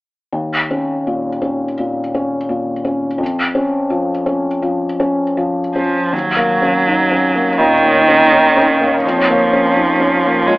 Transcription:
0.32 felt piano D#2
0.71 felt piano C#4
1.07 felt piano A#2
1.42 felt piano C#4
1.79 felt piano A#2
2.14 felt piano C#4
2.49 felt piano A#2
2.85 felt piano C#4
3.18 felt piano F2
3.55 felt piano C#4
3.90 felt piano F3
4.26 felt piano C#4
4.62 felt piano F3
5.00 felt piano C#4
5.37 felt piano F3
5.75 cello F3, felt piano C#4
6.12 felt piano D#2, cello F#3, ambient pad A#3 D#4 C#5
6.36 felt piano A#3
6.62 felt piano C#4
6.87 felt piano D#4
7.11 felt piano C#4
7.35 felt piano A#3
7.58 felt piano A#2, cello D#3
7.84 felt piano A#3
8.08 felt piano C#4
8.32 felt piano D#4
8.56 felt piano C#4
8.81 felt piano A#3
9.02 cello F3, ambient pad F4
9.07 felt piano F2
9.30 felt piano A#3
9.53 felt piano C#4
9.77 felt piano D#4
10.00 felt piano C#4
10.25 felt piano A#3
10.47 felt piano F3, cello G#3

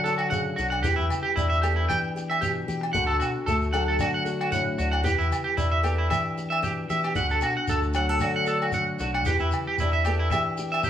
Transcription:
Already playing: steel-string acoustic guitar D3 F#3 D4, fingered electric bass D3
0.04 steel-string acoustic guitar F#4, clean electric guitar A4, shekere
0.18 clean electric guitar F#4, low agogo
0.30 steel-string acoustic guitar C#3, clean electric guitar F#5, shekere
0.56 fingered electric bass B1, steel-string acoustic guitar D3, clean electric guitar F#4, shekere
0.70 clean electric guitar F#5, low agogo
0.83 fingered electric bass E2, steel-string acoustic guitar E3 G4, clean electric guitar G4, shekere
0.96 fingered electric bass E2, clean electric guitar E4, shekere
1.10 fingered electric bass C#3, low agogo, shekere
1.23 clean electric guitar G4
1.36 fingered electric bass E2, steel-string acoustic guitar D4, clean electric guitar E4, shekere
1.50 clean electric guitar E5, shekere
1.62 steel-string acoustic guitar B3 A4, clean electric guitar G4, low agogo, shekere
1.76 clean electric guitar E4
1.89 fingered electric bass E3, steel-string acoustic guitar G4, clean electric guitar G5, low agogo, shekere
2.16 steel-string acoustic guitar G4, shekere
2.30 clean electric guitar E5, low agogo
2.41 steel-string acoustic guitar B2, clean electric guitar G4, shekere
2.68 fingered electric bass E3, steel-string acoustic guitar G4, shekere
2.81 muted clean electric guitar stroke, low agogo
2.93 fingered electric bass D2, steel-string acoustic guitar D3 F#4, clean electric guitar F#5, shekere
3.07 fingered electric bass D2, clean electric guitar A4, shekere
3.20 fingered electric bass B2, clean electric guitar F#4, low agogo, shekere
3.46 fingered electric bass D2, steel-string acoustic guitar A3, clean electric guitar A4, shekere
3.61 shekere
3.73 steel-string acoustic guitar F#3 A4, clean electric guitar F#5, low agogo, shekere
3.88 clean electric guitar A4
3.99 fingered electric bass D3, steel-string acoustic guitar D4, clean electric guitar F#4, low agogo, shekere
4.14 clean electric guitar F#5
4.25 steel-string acoustic guitar F#4, shekere
4.41 clean electric guitar F#4, low agogo
4.52 steel-string acoustic guitar A2, clean electric guitar F#5, shekere
4.78 fingered electric bass D2, steel-string acoustic guitar D4, clean electric guitar F#4, shekere
4.92 clean electric guitar F#5, low agogo
5.03 fingered electric bass E2, steel-string acoustic guitar E3 G4, clean electric guitar G4, shekere
5.18 fingered electric bass E2, clean electric guitar E4, shekere
5.31 fingered electric bass C#3, low agogo, shekere
5.44 clean electric guitar G4
5.57 fingered electric bass E2, steel-string acoustic guitar D4, clean electric guitar E4, shekere
5.72 clean electric guitar E5
5.83 steel-string acoustic guitar B3 A4, clean electric guitar G4, low agogo, shekere
5.98 clean electric guitar E4
6.10 fingered electric bass E3, steel-string acoustic guitar G4, clean electric guitar E5, low agogo, shekere
6.37 steel-string acoustic guitar G4, shekere
6.50 clean electric guitar E5, low agogo
6.62 steel-string acoustic guitar B2, clean electric guitar G4, shekere
6.90 fingered electric bass E3, steel-string acoustic guitar G4, clean electric guitar E5, shekere
7.03 clean electric guitar G4, low agogo, shekere
7.15 fingered electric bass D2, steel-string acoustic guitar D3 F#4, clean electric guitar F#5, shekere
7.29 fingered electric bass D2, clean electric guitar A4, shekere
7.41 fingered electric bass B2, clean electric guitar F#4, low agogo, shekere
7.57 clean electric guitar F#5
7.68 fingered electric bass D2, steel-string acoustic guitar A3, clean electric guitar A4, shekere
7.82 shekere
7.93 steel-string acoustic guitar F#3 F#4, clean electric guitar F#5, low agogo, shekere
8.09 steel-string acoustic guitar A4, clean electric guitar A4
8.20 fingered electric bass D3, steel-string acoustic guitar D4, clean electric guitar F#4, low agogo, shekere
8.36 clean electric guitar F#5
8.46 steel-string acoustic guitar F#4, clean electric guitar A4, shekere
8.62 clean electric guitar F#4, low agogo
8.72 clean electric guitar F#5, muted steel-string acoustic guitar stroke, shekere
8.99 fingered electric bass B1, steel-string acoustic guitar D3, clean electric guitar F#4, shekere
9.14 clean electric guitar F#5, low agogo
9.25 fingered electric bass E2, steel-string acoustic guitar E3 G4, clean electric guitar G4, shekere
9.39 fingered electric bass E2, clean electric guitar E4, shekere
9.51 fingered electric bass C#3, low agogo, shekere
9.67 clean electric guitar G4
9.78 fingered electric bass E2, steel-string acoustic guitar D4, clean electric guitar E4, shekere
9.92 clean electric guitar E5, shekere
10.04 steel-string acoustic guitar B3 A4, clean electric guitar G4, low agogo, shekere
10.19 clean electric guitar E4
10.31 fingered electric bass E3, steel-string acoustic guitar G4, clean electric guitar E5, low agogo, shekere
10.57 steel-string acoustic guitar G4, shekere
10.72 clean electric guitar E5, low agogo
10.83 steel-string acoustic guitar F#3, clean electric guitar G4, shekere

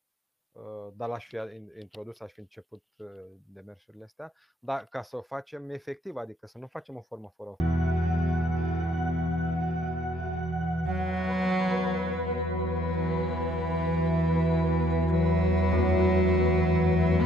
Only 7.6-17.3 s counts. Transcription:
Already playing: synth drone E2 B2, cello E3, ambient pad B3 F#4 E5 F#5, synth texture F#5
10.87 synth drone E2 E3, cello F#3, synth texture B4
12.97 cello E3
15.10 cello F#3
15.72 church bells F#3
17.21 cello B3

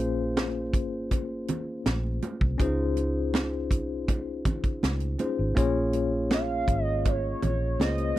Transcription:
Already playing: fingered electric bass A#1, tine electric piano A#3 C#4 F4 G#4 C5
0.37 snare, closed hi-hat, high conga
0.73 fingered electric bass G#1, kick, closed hi-hat
1.11 kick, closed hi-hat, muted conga
1.48 closed hi-hat, muted conga, low conga
1.86 fingered electric bass A#1, snare, closed hi-hat, high conga
2.22 closed hi-hat, high conga
2.41 fingered electric bass C2, kick
2.58 fingered electric bass C#2, tine electric piano C#4 D#4 F4 G#4 C5, kick, closed hi-hat, muted conga
2.97 closed hi-hat, muted conga
3.34 snare, closed hi-hat, high conga
3.71 fingered electric bass C2, kick, closed hi-hat
4.08 kick, closed hi-hat, muted conga
4.45 kick, closed hi-hat, muted conga, low conga
4.64 kick, closed hi-hat
4.83 fingered electric bass C#2, snare, closed hi-hat, high conga
5.00 closed hi-hat
5.19 tine electric piano C#4 D#4 F4 G#4 C5, closed hi-hat, high conga
5.39 fingered electric bass G#1
5.55 fingered electric bass A#1, tine electric piano A#3 C#4 F4 G#4 C#5, kick, closed hi-hat, muted conga
5.93 closed hi-hat, muted conga
6.31 analog synth lead F5, snare, closed hi-hat, high conga
6.68 fingered electric bass G#1, kick, closed hi-hat
6.85 analog synth lead D#5
7.05 analog synth lead C#5, kick, closed hi-hat, muted conga
7.42 fingered electric bass A#1, closed hi-hat, muted conga, low conga
7.79 fingered electric bass C#2, tine electric piano A#3 C#4 F4 G#4 C5, analog synth lead D#5, snare, closed hi-hat, high conga
7.98 closed hi-hat

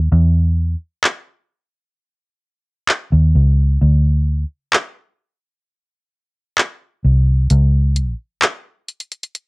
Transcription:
0.12 fingered electric bass E2
1.04 clap
2.89 clap
3.12 fingered electric bass D#2
3.35 fingered electric bass C#2
3.81 fingered electric bass D2
4.73 clap
6.58 clap
7.04 fingered electric bass C2
7.50 fingered electric bass C#2, closed hi-hat
7.96 closed hi-hat
8.42 clap, closed hi-hat
8.88 closed hi-hat
9.00 closed hi-hat
9.12 closed hi-hat
9.23 closed hi-hat
9.35 closed hi-hat

